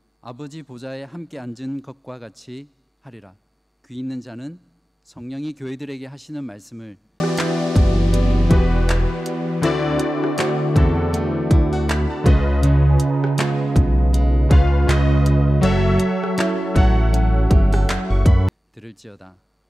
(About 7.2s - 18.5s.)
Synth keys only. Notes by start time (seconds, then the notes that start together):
Already playing: E3 B3 F#4 G4 D5
8.49 E3 B3 F#4 G4 B4
9.62 D3 C4 E4 F#4 D5
10.74 D3 C4 E4 F#4 A4
11.73 F#5
11.89 B5
12.10 A5
12.24 C#3 C#4 F4 B4 D#5
14.49 C#3 C#4 F4 B4 F5
14.86 C#3 C#4 F4 B4 D#5
15.61 F#3 F#4 A4 C#5 E5
16.74 F#3 F#4 A4 C#5 F#5
18.10 C#6
18.26 B5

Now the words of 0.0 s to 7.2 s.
아버지 보좌에 함께 앉은 것과 같이 하리라. 귀 있는 자는 성령이 교회들에게 하시는 말씀을